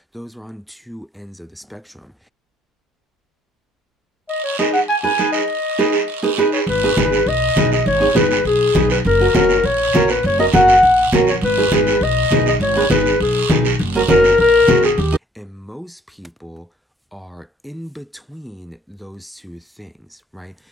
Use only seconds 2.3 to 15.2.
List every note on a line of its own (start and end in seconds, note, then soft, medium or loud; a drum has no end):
4.29 4.43 D#5 medium
4.29 long guiro medium
4.44 4.58 C#5 medium
4.59 4.74 D#4 medium
4.59 4.75 G#4 medium
4.59 4.75 B4 medium
4.59 4.73 D#5 medium
4.59 short guiro medium
4.73 4.80 F#5 medium
4.73 short guiro medium
4.88 4.95 G#5 medium
4.88 long guiro medium
5.03 5.09 D#4 medium
5.03 5.09 G#4 medium
5.03 5.09 B4 medium
5.03 5.31 G#5 medium
5.18 5.40 D#4 medium
5.18 5.40 G#4 medium
5.18 5.40 B4 medium
5.18 short guiro medium
5.32 6.48 D#5 medium
5.32 short guiro medium
5.48 long guiro medium
5.78 5.94 D#4 medium
5.78 5.94 G#4 medium
5.78 5.94 B4 medium
5.78 short guiro medium
5.92 short guiro medium
6.08 long guiro medium
6.23 6.28 D#4 medium
6.23 6.28 G#4 medium
6.23 6.28 B4 medium
6.37 6.59 D#4 medium
6.37 6.59 G#4 medium
6.37 6.59 B4 medium
6.37 short guiro medium
6.52 6.59 C#5 medium
6.52 short guiro medium
6.67 6.91 G#1 medium
6.67 6.95 B4 medium
6.67 long guiro medium
6.83 6.88 D#4 medium
6.83 6.88 G#4 medium
6.83 6.88 B4 medium
6.97 7.21 G#1 medium
6.97 7.18 D#4 medium
6.97 7.18 G#4 medium
6.97 7.18 B4 medium
6.97 7.29 B4 medium
6.97 high conga medium
6.97 short guiro medium
7.12 short guiro medium
7.26 7.50 B1 medium
7.26 7.72 D#5 loud
7.26 long guiro medium
7.56 7.80 B1 medium
7.56 7.72 D#4 medium
7.56 7.72 G#4 medium
7.56 7.73 B4 medium
7.56 high conga medium
7.56 short guiro medium
7.72 7.86 D#5 medium
7.72 short guiro medium
7.86 8.10 G#1 loud
7.86 8.18 C#5 medium
7.86 long guiro medium
8.00 8.06 D#4 medium
8.00 8.06 G#4 medium
8.00 8.06 C#5 medium
8.15 8.39 G#1 medium
8.15 8.36 D#4 medium
8.15 8.36 G#4 medium
8.15 8.36 B4 medium
8.15 8.46 B4 medium
8.15 high conga medium
8.15 short guiro medium
8.31 short guiro medium
8.45 8.69 B1 medium
8.45 8.87 G#4 medium
8.45 long guiro medium
8.75 8.99 B1 medium
8.75 8.91 D#4 medium
8.75 8.91 G#4 medium
8.75 8.91 B4 medium
8.75 high conga medium
8.75 short guiro medium
8.90 8.98 B4 medium
8.90 short guiro medium
9.05 9.29 F#1 loud
9.05 9.33 A#4 medium
9.05 long guiro medium
9.20 9.25 C#4 medium
9.20 9.26 F#4 medium
9.20 9.26 A#4 medium
9.34 9.58 F#1 medium
9.34 9.55 C#4 medium
9.34 9.56 F#4 medium
9.34 9.56 A#4 medium
9.34 9.67 A#4 medium
9.34 high conga medium
9.34 short guiro medium
9.49 short guiro medium
9.64 9.88 A#1 medium
9.64 10.12 C#5 loud
9.64 long guiro medium
9.93 10.18 A#1 medium
9.93 10.10 C#4 medium
9.93 10.10 F#4 medium
9.93 10.10 A#4 medium
9.93 high conga medium
9.93 short guiro medium
10.08 10.25 B4 medium
10.08 short guiro medium
10.23 10.48 F#1 loud
10.23 10.39 C#5 medium
10.23 long guiro medium
10.39 10.44 C#4 medium
10.39 10.44 F#4 medium
10.39 10.44 A#4 medium
10.39 10.46 D#5 medium
10.53 10.77 F#1 medium
10.53 10.74 C#4 medium
10.53 10.74 F#4 medium
10.53 10.75 A#4 medium
10.53 11.09 F#5 loud
10.53 high conga medium
10.53 short guiro medium
10.68 short guiro medium
10.83 11.07 A#1 medium
10.83 long guiro medium
11.12 11.36 A#1 medium
11.12 11.28 C#4 medium
11.12 11.29 F#4 medium
11.12 11.29 A#4 medium
11.12 high conga medium
11.12 short guiro medium
11.27 11.35 C#5 medium
11.27 short guiro medium
11.41 11.66 G#1 medium
11.41 11.71 B4 medium
11.41 long guiro medium
11.57 11.63 D#4 medium
11.57 11.63 G#4 medium
11.57 11.63 B4 medium
11.72 11.95 G#1 medium
11.72 11.93 D#4 medium
11.72 11.93 G#4 medium
11.72 11.94 B4 medium
11.72 12.04 B4 medium
11.72 high conga medium
11.72 short guiro medium
11.87 short guiro medium
12.01 12.25 B1 medium
12.01 12.47 D#5 loud
12.01 long guiro medium
12.31 12.55 B1 medium
12.31 12.47 D#4 medium
12.31 12.47 G#4 medium
12.31 12.47 B4 medium
12.31 high conga medium
12.31 short guiro medium
12.46 12.55 D#5 medium
12.46 short guiro medium
12.60 12.84 G#1 loud
12.60 12.89 C#5 medium
12.60 long guiro medium
12.76 12.81 D#4 medium
12.76 12.81 G#4 medium
12.76 12.82 B4 medium
12.89 13.14 G#1 medium
12.89 13.11 D#4 medium
12.89 13.12 G#4 medium
12.89 13.18 B4 medium
12.89 13.12 B4 medium
12.89 high conga medium
12.89 short guiro medium
13.06 short guiro medium
13.20 13.44 B1 medium
13.20 13.62 G#4 medium
13.20 long guiro medium
13.50 13.73 B1 medium
13.50 13.66 D#4 medium
13.50 13.66 G#4 medium
13.50 13.66 B4 medium
13.50 high conga medium
13.50 short guiro medium
13.65 short guiro medium
13.79 14.03 F#1 loud
13.79 long guiro medium
13.95 14.00 C#4 medium
13.95 14.00 F#4 medium
13.95 14.00 A#4 medium
14.08 14.33 F#1 medium
14.08 14.30 C#4 medium
14.08 14.30 F#4 medium
14.08 14.30 A#4 medium
14.08 14.37 A#4 loud
14.08 high conga medium
14.08 short guiro medium
14.24 short guiro medium
14.38 14.62 A#1 medium
14.38 14.86 A#4 loud
14.38 long guiro medium
14.68 14.92 A#1 medium
14.68 14.84 C#4 medium
14.68 14.84 F#4 medium
14.68 14.84 G#4 medium
14.68 high conga medium
14.68 short guiro medium
14.83 15.01 G#4 medium
14.83 short guiro medium
14.98 15.17 D#2 loud
14.98 15.17 G4 medium
14.98 long guiro medium
15.12 15.17 D#4 medium
15.12 15.17 G4 medium
15.12 15.17 A#4 medium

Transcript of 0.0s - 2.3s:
Those are on two ends of the spectrum.